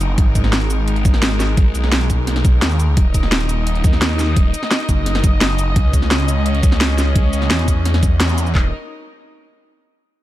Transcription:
Already playing: F#1 D#4 A#4 D#5
0.00 closed hi-hat, shaker
0.18 G#1 G#3, kick, closed hi-hat
0.35 kick, closed hi-hat, shaker
0.44 snare
0.53 snare, closed hi-hat
0.61 closed hi-hat
0.70 closed hi-hat, shaker
0.88 closed hi-hat
0.96 closed hi-hat
1.05 G#1, kick, closed hi-hat, shaker
1.14 snare
1.22 snare, closed hi-hat
1.40 snare, closed hi-hat, shaker
1.57 G#1, kick, closed hi-hat
1.75 B1, closed hi-hat, shaker
1.84 snare
1.92 snare, closed hi-hat
2.01 closed hi-hat
2.10 kick, closed hi-hat, shaker
2.27 snare, closed hi-hat
2.36 snare, closed hi-hat
2.45 kick, closed hi-hat, shaker
2.62 D#2, snare, closed hi-hat
2.71 shaker
2.80 closed hi-hat, shaker
2.97 D#1 D#4 D#5, kick, closed hi-hat
3.14 kick, closed hi-hat, shaker
3.23 snare
3.32 snare, closed hi-hat
3.41 closed hi-hat
3.49 closed hi-hat, shaker
3.67 closed hi-hat
3.75 closed hi-hat
3.84 D#2, kick, closed hi-hat, shaker
3.93 snare
4.02 snare, closed hi-hat
4.19 snare, closed hi-hat, shaker
4.36 D#1, kick, closed hi-hat
4.54 closed hi-hat, shaker
4.63 snare
4.71 snare, closed hi-hat
4.80 closed hi-hat
4.89 F#1, kick, closed hi-hat, shaker
5.06 snare, closed hi-hat
5.15 snare, closed hi-hat
5.24 kick, closed hi-hat, shaker
5.41 snare, closed hi-hat
5.59 closed hi-hat, shaker
5.76 C#2 C#4 G#4, kick, closed hi-hat
5.93 kick, closed hi-hat, shaker
6.02 snare
6.11 snare, closed hi-hat
6.20 closed hi-hat
6.28 closed hi-hat, shaker
6.46 closed hi-hat
6.55 closed hi-hat
6.63 C#2, kick, closed hi-hat, shaker
6.72 snare
6.81 snare, closed hi-hat
6.98 snare, closed hi-hat, shaker
7.16 C#2, kick, closed hi-hat
7.33 C#2, closed hi-hat, shaker
7.42 snare
7.50 E2, snare, closed hi-hat
7.59 closed hi-hat
7.68 kick, closed hi-hat, shaker
7.85 snare, closed hi-hat
7.94 snare, closed hi-hat
8.03 kick, closed hi-hat, shaker
8.20 snare, closed hi-hat
8.29 shaker
8.38 closed hi-hat, shaker
8.47 shaker
8.55 D#1 D#4 A#4 D#5, kick, clap

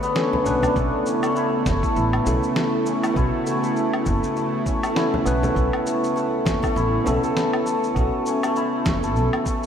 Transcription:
Already playing: D3 A3 B3 D4 F#4 G#4 C#5
0.03 B3, shaker
0.15 C#4 D4 A4, snare, shaker
0.33 B3, frame drum
0.44 B1 C#4 D4 B4, shaker
0.63 D4, frame drum, low woodblock, shaker
0.74 B1 C#3 A3 B3 C#4 E4, kick, shaker
0.78 A4
1.06 C#4, shaker
1.23 A3, low woodblock, shaker
1.36 E4, shaker
1.66 F#1 A3, kick, snare, frame drum, shaker
1.83 A4, kick, shaker
1.96 A1, shaker
2.13 low woodblock
2.24 B1 A3 B3 C#4, frame drum, shaker
2.28 A4
2.43 shaker
2.56 A3, snare, shaker
2.86 C#4, shaker
3.04 A3, low woodblock, shaker
3.14 B1 B3 C#4 E4, kick, shaker
3.18 F#4
3.46 A3, shaker
3.63 A4, shaker
3.76 shaker
3.94 low woodblock
4.06 F#1 A3, kick, frame drum, shaker
4.23 shaker
4.36 A3, shaker
4.66 C#4, kick, shaker
4.83 A3, low woodblock, shaker
4.95 B3 C#4 E4 A4, snare, shaker
5.14 frame drum
5.25 B1 A3 B3 C#4 B4, shaker
5.43 A4, frame drum, shaker
5.55 B1 B3 C#4 A4, kick, shaker
5.73 low woodblock
5.87 A3, shaker
6.04 shaker
6.16 A3, shaker
6.45 F#1 C#4, kick, snare, frame drum, shaker
6.63 A3, kick, low woodblock, shaker
6.76 A1 E4, shaker
7.04 B1 A3 B3 C#4 A4, frame drum, shaker
7.23 A4, shaker
7.37 snare, shaker
7.53 low woodblock
7.66 A3, shaker
7.84 shaker
7.95 B1 A3 B3 C#4, kick, shaker
7.99 F#4
8.26 C#4, shaker
8.43 A3, low woodblock, shaker
8.56 E4, shaker
8.86 F#1 A3, kick, snare, frame drum, shaker
9.03 A4, shaker
9.16 B1, shaker
9.33 low woodblock
9.46 A3, kick, shaker

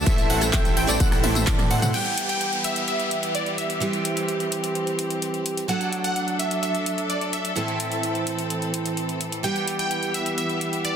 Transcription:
Already playing: A3 E5
0.06 A1 A2 C3 E3 A3 C4 E4 A4 C5 E5, kick, closed hi-hat, tambourine
0.18 closed hi-hat, tambourine
0.30 A1 A3 C4 E4 C5 F#5, open hi-hat
0.41 A2 E3 A3 C4 A4, cross-stick, closed hi-hat, tambourine
0.53 A1 A3 C4 E4 C5 G5, kick, clap, closed hi-hat, tambourine
0.65 closed hi-hat, tambourine
0.77 A1 A3 C4 E4 C5 G5, open hi-hat
0.87 A1 A2 E3 A3 C4 E4 A4 C5 D5, closed hi-hat, tambourine
1.00 A1 A3 C4 E4 C5 F#5, kick, closed hi-hat, tambourine
1.12 cross-stick, open hi-hat, tambourine
1.24 A1 A3 C4 E4 C5 E5, open hi-hat, high tom
1.35 closed hi-hat, high tom, tambourine
1.47 A2 D5, kick, clap, closed hi-hat, mid tom, tambourine
1.59 cross-stick, closed hi-hat, mid tom, tambourine
1.71 A2 A3 C4 E4 C5 F#5, open hi-hat
1.82 A2 A3 C4 E4 C5 F#5, closed hi-hat, mid tom, tambourine
1.93 E3 G3 B3 G4 G5, closed hi-hat, crash, downlifter
2.06 closed hi-hat
2.18 closed hi-hat
2.29 G5, closed hi-hat
2.41 closed hi-hat
2.53 closed hi-hat
2.64 E5, closed hi-hat
2.76 closed hi-hat
2.88 E5, closed hi-hat
3.00 closed hi-hat
3.11 closed hi-hat
3.23 closed hi-hat
3.35 D5, closed hi-hat
3.46 closed hi-hat
3.58 E5, closed hi-hat
3.70 closed hi-hat
3.80 E3 G3 C4 G4, closed hi-hat
3.93 closed hi-hat
4.05 closed hi-hat
4.17 closed hi-hat
4.29 closed hi-hat
4.40 closed hi-hat
4.52 closed hi-hat
4.64 closed hi-hat
4.75 closed hi-hat
4.87 closed hi-hat
4.99 closed hi-hat
5.10 closed hi-hat
5.22 closed hi-hat
5.34 closed hi-hat
5.46 closed hi-hat
5.57 closed hi-hat
5.68 F#3 A3 D4 A4 F#5, closed hi-hat
5.81 closed hi-hat
5.93 closed hi-hat
6.04 F#5, closed hi-hat
6.16 closed hi-hat
6.28 closed hi-hat
6.39 E5, closed hi-hat
6.51 closed hi-hat
6.63 E5, closed hi-hat
6.75 closed hi-hat
6.86 closed hi-hat
6.98 closed hi-hat
7.10 D5, closed hi-hat
7.21 closed hi-hat
7.33 E5, closed hi-hat
7.45 closed hi-hat
7.55 A2 E3 A3 C4 A4, closed hi-hat
7.68 closed hi-hat
7.80 closed hi-hat
7.92 closed hi-hat
8.03 closed hi-hat
8.15 closed hi-hat
8.27 closed hi-hat
8.39 closed hi-hat
8.50 closed hi-hat
8.62 closed hi-hat
8.74 closed hi-hat
8.86 closed hi-hat
8.97 closed hi-hat
9.09 closed hi-hat
9.21 closed hi-hat
9.32 closed hi-hat
9.43 E3 G3 B3 G4 G5, closed hi-hat
9.56 closed hi-hat
9.68 closed hi-hat
9.79 G5, closed hi-hat
9.91 closed hi-hat
10.03 closed hi-hat
10.14 E5, closed hi-hat
10.26 closed hi-hat
10.38 E5, closed hi-hat
10.50 closed hi-hat
10.61 closed hi-hat
10.73 closed hi-hat
10.85 D5, closed hi-hat

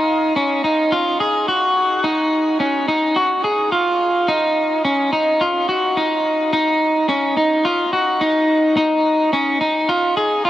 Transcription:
Already playing: D#4
0.36 C#4
0.64 D#4
0.92 F4
1.20 G#4
1.48 F#4
2.04 D#4
2.60 C#4
2.88 D#4
3.16 F#4
3.44 G#4
3.72 F4
4.28 D#4
4.84 C#4
5.12 D#4
5.41 F4
5.69 F#4
5.97 D#4
6.53 D#4
7.09 C#4
7.37 D#4
7.65 F4
7.93 F#4
8.21 D#4
8.77 D#4
9.33 C#4
9.61 D#4
9.89 F4
10.17 G#4
10.45 F4

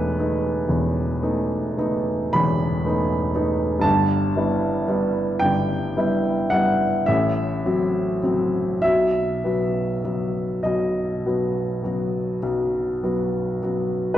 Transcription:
Already playing: E1 E2 A3 B3 D#4 B4
0.19 A3 B3 D#4
0.69 E1 E2
1.22 A3 B3 D#4
1.78 A3 B3 D#4
2.33 E1 E2 B5
2.85 A3 B3 D#4
3.35 A3 B3 D#4
3.79 G2 A5
3.83 G1
4.36 G3 B3 E4
4.88 G3 B3 E4
5.39 G1 G2 G5
5.97 G3 B3 E4
6.50 G3 B3 E4 F#5
7.06 A1 A2 E5
7.65 F#3 C4 F#4
8.23 F#3 C4 F#4
8.82 B1 B2 E5
9.44 F#3 B3 F#4
10.04 F#3 B3 F#4
10.63 B1 B2 D#5
11.26 F#3 B3 F#4
11.83 F#3 B3 F#4
12.43 B1 B2
13.02 F#3 B3 F#4
13.62 F#3 B3 F#4
14.14 B4

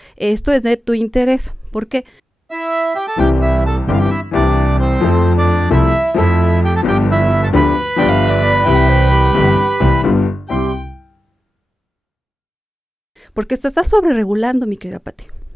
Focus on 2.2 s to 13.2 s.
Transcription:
2.51 E4 E5
2.95 G4 G5
3.07 A4 A5
3.17 C2 C3 E3 G3 C4 G4 G5
3.42 E4 E5
3.66 A4 A5
3.86 G1 G2 E3 G3 C4 G4 G5
3.92 F5
3.98 G4 G5
4.10 E4 E5
4.31 C2 C3 E3 G3 C4 D4 D5
4.35 G4
4.80 C4 C5
5.01 F2 F3 A3 C4 A4
5.38 D4 D5
5.70 C2 C3 F3 A3 C4 E4 A4 E5
6.14 F2 F3 A3 C4 A4 E5
6.19 E4
6.65 G4 G5
6.76 A4 A5
6.82 G1 G2 F3 B3 D4 G4
6.88 G4 G5
7.10 E4 E5
7.43 A4 A5
7.53 D2 D3 F3 B3 D4 G4 B4 B5
7.96 G1 G2 F3 B3 D4 D5 G5
8.00 G4
8.08 E5 F5
8.30 D5
8.43 D5
8.64 C2 C3 E3 G3 E5 G5
8.68 C4 G4
8.75 G5
8.89 C5
9.12 G4
9.34 G1 G2 E3 G3 C4 G4
9.80 C2 C3 E3 G3 C4 G4
10.03 G1 G2 D3 G3 B3 F4
10.49 C2 G3 C4 E4 G4 G5 C6

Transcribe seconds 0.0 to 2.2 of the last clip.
esto es de tu interés. ¿Por qué?